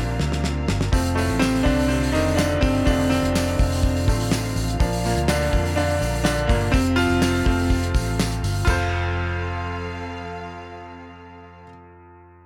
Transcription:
Already playing: fingered electric bass A#1, upright piano A#2 C3 D3 F3 A#3 C4 D4, string section D4 F4 A#4 F5
0.20 fingered electric bass D2, snare
0.32 snare
0.44 snare
0.68 fingered electric bass G1, snare
0.81 snare
0.92 fingered electric bass F1, upright piano F3 A3 C4, string section C4 F4 A4 F5, kick, hi-hat pedal, open hi-hat, tambourine
1.06 hi-hat pedal
1.15 upright piano A2 A3, hi-hat pedal, open hi-hat, tambourine
1.29 fingered electric bass A1, open hi-hat
1.39 upright piano C3 C4, snare, clap, hi-hat pedal, open hi-hat, tambourine
1.54 snare, hi-hat pedal, open hi-hat
1.63 fingered electric bass C2, upright piano D3 D4, kick, hi-hat pedal, open hi-hat, tambourine
1.79 hi-hat pedal, open hi-hat
1.88 upright piano C3 C4, hi-hat pedal, open hi-hat
2.02 hi-hat pedal, open hi-hat
2.12 fingered electric bass F1, upright piano D#3 D#4, hi-hat pedal, open hi-hat, tambourine
2.27 hi-hat pedal, open hi-hat
2.36 upright piano D3 D4, snare, clap, tambourine
2.51 hi-hat pedal
2.61 fingered electric bass G1, upright piano C3 C4, kick, hi-hat pedal, open hi-hat, tambourine
2.75 open hi-hat
2.86 fingered electric bass F1, upright piano D3 F3 A3 C4 D4, kick, hi-hat pedal, open hi-hat, tambourine
2.99 hi-hat pedal, open hi-hat
3.10 upright piano C3 C4, hi-hat pedal, open hi-hat, tambourine
3.23 fingered electric bass F1, hi-hat pedal, open hi-hat
3.35 snare, clap, hi-hat pedal, open hi-hat, tambourine
3.47 snare, hi-hat pedal, open hi-hat
3.59 fingered electric bass F1, kick, hi-hat pedal, open hi-hat, tambourine
3.71 hi-hat pedal, open hi-hat
3.83 kick, hi-hat pedal, open hi-hat
3.96 hi-hat pedal, open hi-hat
4.08 fingered electric bass A1, upright piano F3 A3 C4, kick, hi-hat pedal, open hi-hat, tambourine
4.19 hi-hat pedal, open hi-hat
4.31 snare, clap, hi-hat pedal, open hi-hat, tambourine
4.44 hi-hat pedal, open hi-hat
4.56 fingered electric bass A1, hi-hat pedal, open hi-hat, tambourine
4.68 hi-hat pedal, open hi-hat
4.80 fingered electric bass A#1, upright piano F3 A#3 D4, string section D4 A#4, kick, hi-hat pedal, open hi-hat, tambourine
4.92 hi-hat pedal, open hi-hat
5.04 upright piano A#2 A#3, hi-hat pedal, open hi-hat, tambourine
5.16 fingered electric bass D2, hi-hat pedal, open hi-hat
5.28 upright piano D3 D4, snare, clap, hi-hat pedal, open hi-hat, tambourine
5.41 snare, hi-hat pedal, open hi-hat
5.53 fingered electric bass F2, kick, hi-hat pedal, open hi-hat
5.65 hi-hat pedal, open hi-hat
5.76 upright piano D3 D4, hi-hat pedal, open hi-hat, tambourine
5.90 hi-hat pedal, open hi-hat
6.01 fingered electric bass A#1, hi-hat pedal, open hi-hat, tambourine
6.14 hi-hat pedal, open hi-hat
6.24 upright piano D3 D4, snare, clap, hi-hat pedal, open hi-hat, tambourine
6.37 hi-hat pedal
6.47 fingered electric bass G1, upright piano A#2 A#3, kick, hi-hat pedal, open hi-hat, tambourine
6.61 open hi-hat
6.72 fingered electric bass F1, upright piano C3 C4, string section C4 A4, kick, hi-hat pedal, open hi-hat, tambourine
6.85 hi-hat pedal
6.96 upright piano F3 F4, hi-hat pedal, open hi-hat, tambourine
7.10 fingered electric bass F1, open hi-hat
7.22 snare, clap, hi-hat pedal, open hi-hat, tambourine
7.34 hi-hat pedal, open hi-hat
7.45 fingered electric bass F1, upright piano F3 A3 C4, kick, hi-hat pedal, open hi-hat
7.58 hi-hat pedal, open hi-hat
7.70 kick, hi-hat pedal, open hi-hat, tambourine
7.83 hi-hat pedal
7.94 fingered electric bass A1, kick, hi-hat pedal, open hi-hat, tambourine
8.07 open hi-hat
8.19 snare, clap, hi-hat pedal, open hi-hat, tambourine
8.32 hi-hat pedal
8.43 fingered electric bass G1, hi-hat pedal, open hi-hat, tambourine
8.55 open hi-hat
8.65 fingered electric bass F1, upright piano F2 F4 A4, string section F3 C4 A4 F5, kick, floor tom, tambourine, crash
8.70 upright piano C5

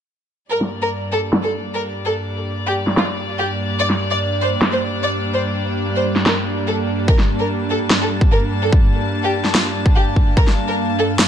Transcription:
0.51 string section G2 G3 A#3 D4 D5, ambient pad D4, violin section A#4
0.61 snare
0.67 ambient pad A#3
0.82 violin section A#4
1.12 violin section A4
1.25 ambient pad G5
1.33 snare
1.43 violin section A4
1.74 violin section A#4
2.05 violin section A4
2.67 violin section G4
2.87 snare
2.97 violin section F4, snare
3.38 violin section G4
3.79 violin section D5
3.90 snare
4.10 violin section D5
4.41 violin section C5
4.62 snare
4.72 violin section C5
5.03 violin section D5
5.34 violin section C5
5.95 violin section C5
6.16 snare
6.26 violin section A#4, snare
6.67 violin section A4
7.08 violin section A#4, string section A5, kick
7.19 snare
7.39 violin section A#4
7.70 violin section A4, ambient pad F5
7.90 snare
8.01 violin section A4
8.21 kick
8.31 violin section A#4
8.62 violin section A4
8.72 kick
9.24 violin section G4
9.45 snare
9.55 violin section F4, snare
9.86 kick
9.96 violin section G4
10.16 kick
10.37 violin section A#4, kick
10.47 snare
10.68 violin section A#4
10.99 violin section A4
11.19 snare

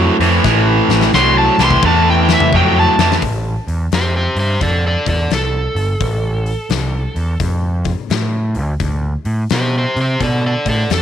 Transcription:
Already playing: overdriven electric guitar A2 F#3, tonewheel organ C4 E4 A4 C5
0.20 picked electric bass F2, overdriven electric guitar A2 E3, snare, open hi-hat
0.44 picked electric bass A1, overdriven electric guitar A2 E3, tonewheel organ C#4 F4 A#4, kick, snare
0.68 tonewheel organ C4 E4 A4
0.89 picked electric bass A1, snare
1.01 snare
1.13 picked electric bass C2, overdriven electric guitar A2 F#3, electric slide guitar C6, snare
1.38 electric slide guitar A5
1.58 picked electric bass C2, overdriven electric guitar A2 E3, snare
1.64 electric slide guitar C6
1.71 kick
1.82 picked electric bass E2, overdriven electric guitar A2 E3, kick
1.86 electric slide guitar A5
2.10 electric slide guitar G5
2.29 snare
2.33 electric slide guitar E5
2.40 mid tom
2.52 picked electric bass F2, overdriven electric guitar A2 F#3, electric slide guitar G5, kick
2.79 electric slide guitar A5
2.98 picked electric bass F2, overdriven electric guitar A2 E3, snare
3.12 snare
3.22 picked electric bass A1, kick, open hi-hat
3.68 picked electric bass E2, open hi-hat
3.92 picked electric bass F2, electric slide guitar G4 C5, snare, open hi-hat
4.16 electric slide guitar G4 C5
4.36 picked electric bass G2, electric slide guitar G4, open hi-hat
4.40 electric slide guitar C5
4.61 picked electric bass F2, electric slide guitar A4 D5, kick, open hi-hat
4.87 electric slide guitar A4 D5
5.06 picked electric bass E2, electric slide guitar A4 D5, kick, open hi-hat
5.31 picked electric bass C2, electric slide guitar A4, snare, open hi-hat
5.75 picked electric bass G1, open hi-hat
6.01 picked electric bass A1, kick, open hi-hat
6.46 open hi-hat
6.70 picked electric bass C2, snare, open hi-hat
7.16 picked electric bass E2, open hi-hat
7.40 picked electric bass F2, kick, open hi-hat
7.85 kick, open hi-hat
8.10 picked electric bass A2, snare, open hi-hat
8.55 picked electric bass D2, open hi-hat
8.80 picked electric bass D2, kick, open hi-hat
9.25 picked electric bass A2, open hi-hat
9.50 picked electric bass B2, electric slide guitar G4, snare, open hi-hat
9.54 electric slide guitar C5
9.78 electric slide guitar G4 C5
9.96 picked electric bass C3, open hi-hat
10.01 electric slide guitar G4 C5
10.20 picked electric bass B2, electric slide guitar A4 D5, kick, open hi-hat
10.46 electric slide guitar A4 D5
10.66 picked electric bass A2, electric slide guitar A4 D5, kick, open hi-hat
10.90 picked electric bass F2, electric slide guitar A4, snare, open hi-hat

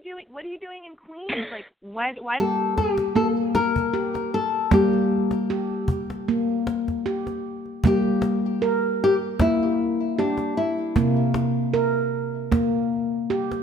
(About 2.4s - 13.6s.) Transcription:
Already playing: handpan G3 G4
2.40 nylon-string guitar A4
2.78 nylon-string guitar G4, cajon bass, cajon slap
2.98 cajon slap
3.15 handpan A#3, nylon-string guitar A4, cajon slap
3.55 nylon-string guitar A#4, cajon slap
3.76 cajon bass
3.94 handpan G4, cajon slap
4.15 cajon slap
4.34 nylon-string guitar A4
4.71 handpan G3 A#3, nylon-string guitar G4, cajon bass, cajon slap
5.31 cajon slap
5.50 handpan G4
5.71 cajon slap
5.88 cajon bass
6.10 cajon slap
6.28 handpan A#3
6.49 cajon slap
6.67 cajon slap
6.88 cajon bass, cajon slap
7.06 handpan G4, cajon slap
7.27 cajon slap
7.65 cajon slap
7.84 handpan G3 A#3, nylon-string guitar G4, cajon bass
8.22 cajon slap
8.62 handpan A#4
9.04 nylon-string guitar G4
9.40 handpan A#3, nylon-string guitar E4, cajon bass, cajon slap
9.60 cajon slap
10.19 nylon-string guitar D4, handpan G4
10.38 cajon slap
10.57 nylon-string guitar E4
10.96 handpan C3 A#3, cajon bass
11.34 cajon slap
11.74 handpan A#4
12.52 handpan A#3, cajon bass, cajon slap
12.74 cajon slap
13.30 handpan G4
13.52 cajon slap

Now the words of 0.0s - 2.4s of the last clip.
doing? What are you doing in Queens? Like, why why